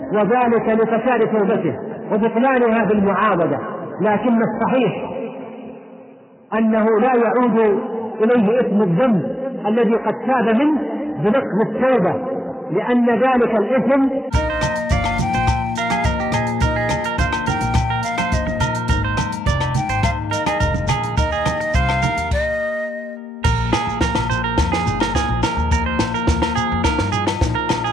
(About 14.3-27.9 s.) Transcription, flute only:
\new Staff \with { instrumentName = "Flute" } { \time 4/4 \key aes \lydian \tempo 4 = 106 ees''4 f''8 g''4 f''8 ees''8. r16 | ees''4 f''8 g''4 f''8 ees''8. r16 | r4. g''8 f''8 ees''16 ees''8. r8 | ees''4 f''4 ees''4. r8 |
r1 | r1 | }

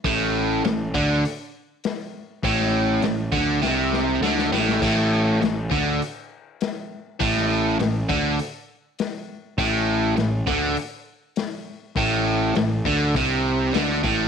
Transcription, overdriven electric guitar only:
\new Staff \with { instrumentName = "Overdriven electric guitar" } { \clef bass \time 4/4 \key a \minor \tempo 4 = 101 a,4 a,8 d8 r2 | a,4 a,8 d8 c4 d8 a,8 | a,4 a,8 d8 r2 | a,4 a,8 d8 r2 |
a,4 a,8 d8 r2 | a,4 a,8 d8 c4 d8 a,8 | }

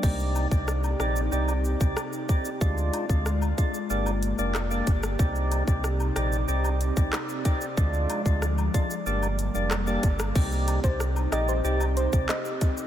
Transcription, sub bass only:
\new Staff \with { instrumentName = "Sub bass" } { \clef bass \time 4/4 \key c \minor \tempo 4 = 93 c,8. c,8. bes,,8 c,8. c,16 r4 | d,8 r16 d,8. r8 g,,8. f,,8. g,,8 | c,8. c,8. bes,,8 c,8. c,16 r4 | d,8 r16 d,8. r8 g,,8. f,,8. g,,8 |
c,8. c,8. bes,,8 c,8. c,16 r4 | }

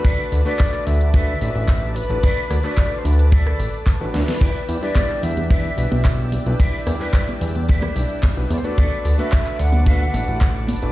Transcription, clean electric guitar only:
\new Staff \with { instrumentName = "Clean electric guitar" } { \time 4/4 \key e \minor \tempo 4 = 110 <fis' a' b' d''>8 r16 <fis' a' b' d''>8 r8. <fis' a' b' d''>4 r4 | <fis' a' b' d''>8 r16 <fis' a' b' d''>8 r8. <fis' a' b' d''>4 a''8 e''8 | <e' g' b' d''>8 r16 <e' g' b' d''>8 r8. <e' g' b' d''>4 r4 | <e' g' b' d''>8 r16 <e' g' b' d''>8 r8. <e' g' b' d''>4 r4 |
<fis' a' b' d''>8 r16 <fis' a' b' e''>8 r8. <fis' a' b' e''>4 r4 | }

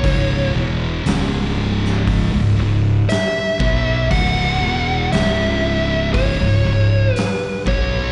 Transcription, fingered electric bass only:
\new Staff \with { instrumentName = "Fingered electric bass" } { \clef bass \time 4/4 \key cis \minor \tempo 4 = 59 cis,,8 e,,8 cis,,4~ cis,,16 cis,,16 cis,,8 r8 b,,8 | cis,,8 e,,8 cis,,4~ cis,,16 cis,,16 cis,,8 r8 b,,8 | }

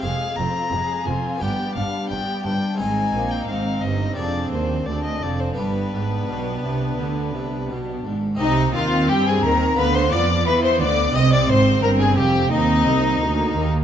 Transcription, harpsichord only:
<<
  \new Staff \with { instrumentName = "Harpsichord" } { \time 4/4 \key c \minor \tempo 4 = 87 <c' aes' c''>2 <b g' d''>2 | <aes c' ees' c''>2 <c' d' aes'>2 | <b d' g'>1 | <c' ees' g'>2 <b f'>2 |
<c' ees' g'>1 | }
  \new Staff \with { instrumentName = "Harpsichord" } { \clef bass \time 4/4 \key c \minor f,8 f,8 f,8 f,8 g,8 g,8 g,8 g,8 | aes,8 bes,8 aes,8 g,8 f,8 ees,8 d,8 f,8 | g,8 aes,8 b,8 c8 d8 c8 b,8 aes,8 | c8 ees8 g8 ees8 d8 f8 e8 d8 |
c8 aes,8 g,8 f,8 ees,8 c,8 d,8 ees,8 | }
>>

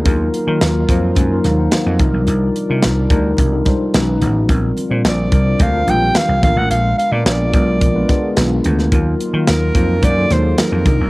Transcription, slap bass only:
\new Staff \with { instrumentName = "Slap bass" } { \clef bass \time 4/4 \key ees \lydian \tempo 4 = 108 ees,8 r16 ees16 ees,8 f,8 ges,8 ees,8 r16 f,16 c,16 ces,16 | c,8 r16 c16 c,8 d,8 c,8 r8 b,,8 a,,8 | bes,,8 r16 bes,16 bes,,8 c,8 d,8 bes,,8 r16 c,16 bes,,16 a,,16 | bes,,8 r16 bes,16 bes,,8 ces,8 bes,,8 r8 ces,8 d,8 |
ees,8 r16 ees16 ees,8 f,8 ges,8 ees,8 r16 f,16 c,16 ces,16 | }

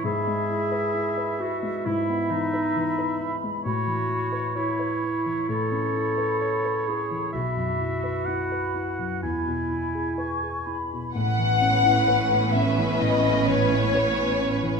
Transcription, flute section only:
\new Staff \with { instrumentName = "Flute section" } { \time 4/4 \key a \lydian \tempo 4 = 65 b''2 b''2 | b''4 b''4 b''2 | b''2 b''4 cis'''8 b''8 | fis''4. e''8 dis''8 cis''4. | }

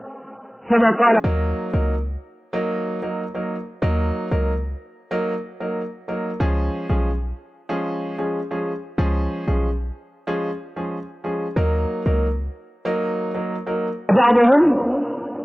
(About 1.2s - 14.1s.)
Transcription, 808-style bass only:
\new Staff \with { instrumentName = "808-style bass" } { \clef bass \time 4/4 \key ees \minor \tempo 4 = 93 ees,8 r16 des,8. r2 r8 | ees,8 r16 des,8. r2 r8 | des,8 r16 ces,8. r2 r8 | des,8 r16 ces,8. r2 r8 |
ees,8 r16 des,8. r2 r8 | }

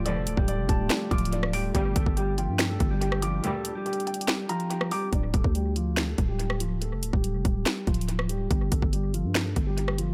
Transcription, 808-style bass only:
\new Staff \with { instrumentName = "808-style bass" } { \clef bass \time 4/4 \key d \minor \tempo 4 = 142 d,,16 f,,16 d,,16 d,,8 f,,16 d,,8 r8 d,,4. | g,,8 g,,16 g,,4 g,8. g,,4. | r1 | d,,8 d,,16 d,4.~ d,16 d,,4.~ |
d,,16 f,,16 d,,16 d,,8 f,,16 d,,8 r8 d,,4. | g,,8 g,,16 g,,4 g,8. g,,4. | }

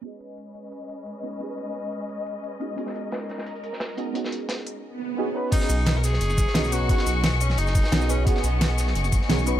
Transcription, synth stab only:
\new Staff \with { instrumentName = "Synth stab" } { \time 4/4 \key b \major \tempo 4 = 175 <b cis' dis' fis' gis'>2.~ <b cis' dis' fis' gis'>8 <b cis' dis' fis' gis'>8 | <b cis' dis' fis' gis'>2.~ <b cis' dis' fis' gis'>8 <b cis' dis' fis' gis'>8 | <b cis' dis' fis' gis'>2.~ <b cis' dis' fis' gis'>8 <b cis' dis' fis' gis'>8 | <b cis' dis' fis' gis'>2. <b cis' dis' fis' gis'>8 <b cis' dis' fis' b'>8 |
<b cis' dis' fis' gis'>2. <b cis' dis' fis' gis'>8 <b cis' dis' fis' b'>8 | <b cis' dis' fis' gis'>2. <b cis' dis' fis' gis'>8 <b cis' dis' fis' b'>8 | <b cis' dis' fis' gis'>2. <b cis' dis' fis' gis'>8 <b cis' dis' fis' b'>8 | }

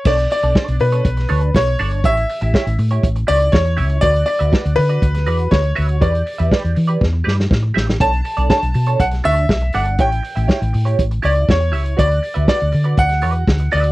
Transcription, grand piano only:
\new Staff \with { instrumentName = "Grand piano" } { \time 4/4 \key b \minor \tempo 4 = 121 d''8 d''4 b'4. cis''4 | e''4. r4 d''8 cis''4 | d''8 d''4 b'4. cis''4 | d''4. r2 r8 |
a''4 a''4 fis''8 e''4 fis''8 | g''2 r8 d''8 cis''4 | d''4 d''4 fis''4. d''8 | }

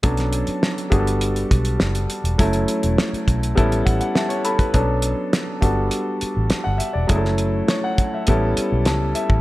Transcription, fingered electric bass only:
\new Staff \with { instrumentName = "Fingered electric bass" } { \clef bass \time 4/4 \key b \minor \tempo 4 = 102 b,,8. r8. g,,4 b,,8 fis,,8 r16 e,,16 | fis,,8 r16 e,,16 r8 b,,8 a,,8 a,,16 r4 r16 | b,,8. r8. g,,8 r8. a,,16 r16 g,,16 r16 e,,16 | fis,,4 r4 a,,8 r16 b,,16 cis,8 r16 a,,16 | }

